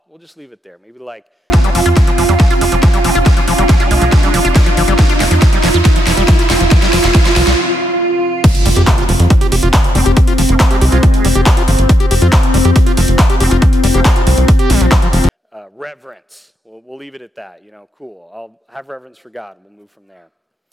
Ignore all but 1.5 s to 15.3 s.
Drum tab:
CC |----------------|----------------|----------------|----------------|
HH |xxoxxxoxxxoxxxox|xxoxxxoxxxoxxxox|xxoxxxoxxxoxxxox|xxoxxxox--------|
CP |----------------|----------------|----------------|----------------|
SD |o---o---o---o---|o---o---o---o---|o-o-o-o-o-o-o-o-|oooooooo--------|
BD |o---o---o---o---|o---o---o---o---|o---o---o---o---|o---o-----------|

CC |x---------------|----------------|----------------|----------------|
HH |xxoxxxoxxxoxxxox|xxoxxxoxxxoxxxox|xxoxxxoxxxoxxxox|xxoxxxoxxxoxxxox|
CP |----x-------x---|----x-------x---|----x-------x---|----x-------x---|
SD |----------------|----------------|----------------|----------------|
BD |o---o---o---o---|o---o---o---o---|o---o---o---o---|o---o---o---o---|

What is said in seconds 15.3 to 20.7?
uh, reverence. We'll, we'll leave it at that. You know, cool. I'll have reverence for God and we'll move from there.